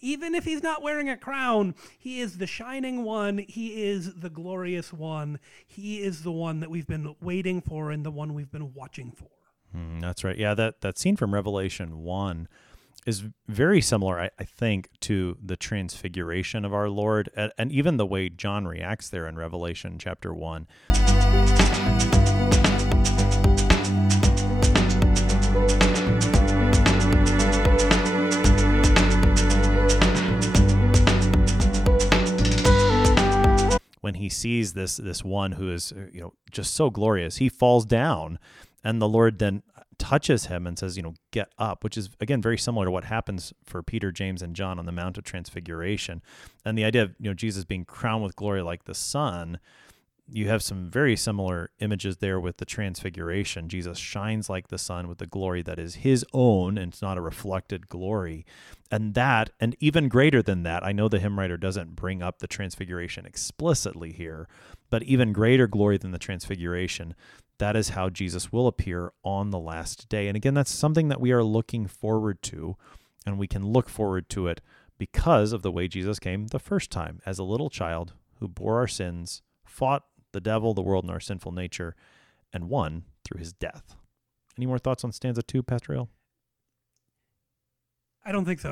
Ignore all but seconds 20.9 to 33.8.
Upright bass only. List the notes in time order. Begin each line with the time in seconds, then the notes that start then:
Already playing: G1
21.86 A1
22.13 G1
23.70 G2
24.23 G1
26.07 A1
26.34 G1
28.44 G1
30.28 A1
30.55 G1
32.39 A1
32.65 G1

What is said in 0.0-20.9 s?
Even if he's not wearing a crown, he is the shining one. He is the glorious one. He is the one that we've been waiting for and the one we've been watching for. Mm, that's right. Yeah, that, that scene from Revelation 1 is very similar, I, I think, to the transfiguration of our Lord, and, and even the way John reacts there in Revelation chapter 1